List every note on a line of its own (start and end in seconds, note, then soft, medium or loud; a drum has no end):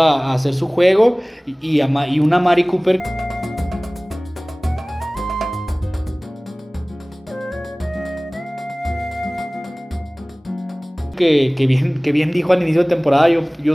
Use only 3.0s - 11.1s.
3.00 3.39 G#3 medium
3.00 3.39 C#4 medium
3.00 3.39 F4 medium
3.00 4.10 F5 loud
3.04 3.38 A#1 loud
3.04 3.54 A#2 medium
3.04 pandeiro medium
3.04 shaker medium
3.04 surdo medium
3.19 pandeiro soft
3.19 tamborim medium
3.19 shaker soft
3.30 pandeiro medium
3.30 tamborim medium
3.42 3.54 A#2 loud
3.42 3.65 G#3 medium
3.42 3.65 C#4 medium
3.42 3.65 F4 medium
3.42 pandeiro medium
3.42 tamborim medium
3.42 shaker medium
3.42 surdo soft
3.58 4.02 A#1 medium
3.58 4.07 F3 medium
3.58 pandeiro medium
3.58 shaker medium
3.58 surdo loud
3.72 4.06 G#3 medium
3.72 4.07 C#4 medium
3.72 4.07 F4 medium
3.72 pandeiro soft
3.72 tamborim loud
3.72 shaker soft
3.83 pandeiro medium
3.83 tamborim medium
3.83 shaker medium
3.96 pandeiro medium
3.96 shaker medium
3.96 surdo soft
4.10 4.55 D#2 medium
4.10 4.60 D#3 medium
4.10 4.25 C#4 medium
4.10 4.26 F#4 medium
4.10 4.26 A#4 medium
4.10 pandeiro medium
4.10 tamborim medium
4.10 shaker medium
4.10 surdo medium
4.25 pandeiro soft
4.25 shaker soft
4.25 surdo soft
4.35 4.71 C#4 medium
4.35 4.71 F#4 medium
4.35 4.71 A#4 medium
4.35 pandeiro medium
4.35 shaker medium
4.48 pandeiro medium
4.48 tamborim medium
4.48 shaker medium
4.48 surdo soft
4.63 5.08 D#2 medium
4.63 5.13 A#2 medium
4.63 4.78 F#5 medium
4.63 pandeiro medium
4.63 tamborim medium
4.63 shaker medium
4.63 surdo loud
4.76 5.11 C#4 medium
4.76 5.11 F#4 medium
4.76 5.12 A#4 medium
4.76 4.89 G5 medium
4.76 pandeiro soft
4.76 tamborim medium
4.76 shaker soft
4.87 5.02 G#5 medium
4.87 pandeiro medium
5.00 5.16 A#5 medium
5.00 pandeiro medium
5.00 tamborim medium
5.00 shaker medium
5.15 5.49 G#1 loud
5.15 5.65 G#3 medium
5.15 5.31 D#4 medium
5.15 5.31 F#4 medium
5.15 5.31 C5 medium
5.15 5.68 C6 medium
5.15 pandeiro medium
5.15 shaker medium
5.15 surdo medium
5.30 pandeiro soft
5.30 tamborim medium
5.30 shaker soft
5.40 5.76 D#4 medium
5.40 5.76 F#4 medium
5.40 5.77 C5 medium
5.40 pandeiro medium
5.40 tamborim loud
5.53 5.65 G#2 medium
5.53 pandeiro medium
5.53 shaker medium
5.53 surdo soft
5.67 5.92 G#1 medium
5.67 6.18 D#3 medium
5.67 pandeiro medium
5.67 shaker medium
5.67 surdo loud
5.82 6.17 D#4 medium
5.82 6.17 F#4 medium
5.82 6.17 C5 medium
5.82 surdo loud
5.82 pandeiro soft
5.82 shaker soft
5.93 6.18 A#1 medium
5.93 pandeiro medium
5.93 surdo medium
6.07 pandeiro medium
6.07 shaker medium
6.07 surdo medium
6.21 6.71 A#2 medium
6.21 6.43 G#3 soft
6.21 6.43 C#4 medium
6.21 6.43 F4 medium
6.21 pandeiro medium
6.21 surdo soft
6.36 pandeiro soft
6.46 6.82 G#3 medium
6.46 6.82 C#4 soft
6.46 6.82 F4 medium
6.46 pandeiro medium
6.59 pandeiro soft
6.74 7.24 F3 medium
6.74 pandeiro medium
6.74 surdo medium
6.88 7.23 G#3 soft
6.88 7.23 C#4 medium
6.88 7.24 F4 soft
6.88 pandeiro soft
7.00 pandeiro medium
7.12 pandeiro medium
7.27 7.77 A#2 medium
7.27 7.49 G#3 soft
7.27 7.49 C#4 soft
7.27 7.50 F4 medium
7.27 7.32 D#5 medium
7.27 pandeiro medium
7.27 surdo soft
7.31 7.53 C5 medium
7.41 pandeiro soft
7.51 7.88 G#3 soft
7.51 7.88 C#4 soft
7.51 7.88 F4 medium
7.51 7.79 C#5 medium
7.51 pandeiro medium
7.51 surdo medium
7.64 pandeiro medium
7.80 8.30 F3 medium
7.80 8.29 D#5 medium
7.80 pandeiro medium
7.80 surdo medium
7.93 8.29 G#3 medium
7.93 8.29 C#4 medium
7.93 8.29 F4 medium
7.93 pandeiro soft
8.05 pandeiro medium
8.17 pandeiro medium
8.32 8.83 C#3 medium
8.32 8.67 G#3 medium
8.32 8.67 B3 medium
8.32 8.67 F4 medium
8.32 10.14 F5 medium
8.32 pandeiro medium
8.32 surdo medium
8.46 pandeiro soft
8.58 pandeiro medium
8.70 pandeiro medium
8.85 9.36 G#2 medium
8.85 9.22 G#3 soft
8.85 9.22 B3 medium
8.85 9.22 F4 medium
8.85 pandeiro medium
8.85 surdo loud
9.00 pandeiro soft
9.11 pandeiro medium
9.23 9.47 G#3 medium
9.23 9.47 B3 medium
9.23 9.48 F4 medium
9.23 pandeiro soft
9.38 9.89 C#3 medium
9.38 pandeiro medium
9.38 surdo medium
9.53 9.61 G#3 soft
9.53 9.62 B3 medium
9.53 9.62 F4 medium
9.53 pandeiro soft
9.64 9.99 G#3 soft
9.64 10.00 B3 soft
9.64 10.00 F4 medium
9.64 pandeiro medium
9.77 pandeiro medium
9.91 10.42 G#2 medium
9.91 pandeiro medium
9.91 surdo medium
10.05 pandeiro soft
10.17 10.33 G#3 soft
10.17 10.33 B3 soft
10.17 10.34 F4 medium
10.17 pandeiro medium
10.29 pandeiro medium
10.45 10.95 F#3 medium
10.45 10.93 A#3 medium
10.45 10.94 C#4 medium
10.45 10.94 F4 medium
10.45 pandeiro medium
10.45 surdo soft
10.58 pandeiro soft
10.69 pandeiro medium
10.82 pandeiro soft
10.98 11.14 C#3 medium
10.98 11.14 A#3 soft
10.98 11.14 C#4 soft
10.98 11.14 F4 medium
10.98 pandeiro medium
10.98 surdo medium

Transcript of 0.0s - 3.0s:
a, a hacer su juego. Y, y, a Ma- y una Mari Cooper